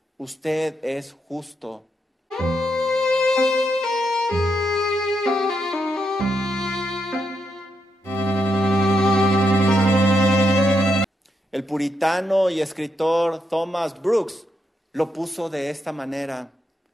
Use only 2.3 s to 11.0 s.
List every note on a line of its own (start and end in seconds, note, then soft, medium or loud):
2.38 3.19 E2 medium
2.38 3.85 C5 medium
3.36 4.09 C4 soft
3.36 4.09 G5 soft
3.84 4.31 A#4 medium
4.31 5.09 F2 medium
4.31 5.27 G#4 medium
5.26 5.96 C4 medium
5.26 5.51 G4 medium
5.26 5.97 F5 medium
5.49 5.74 F4 medium
5.73 5.98 D#4 medium
5.97 6.22 G4 medium
6.20 6.96 C2 medium
6.20 7.61 F4 medium
7.13 7.84 C4 medium
7.13 7.84 F5 medium
8.07 11.04 G2 medium
8.07 11.04 C4 medium
8.07 9.69 G4 medium
8.07 11.04 E5 medium
9.67 9.89 A#4 medium
9.89 10.58 C5 medium
10.57 10.82 C#5 medium
10.80 11.04 E5 medium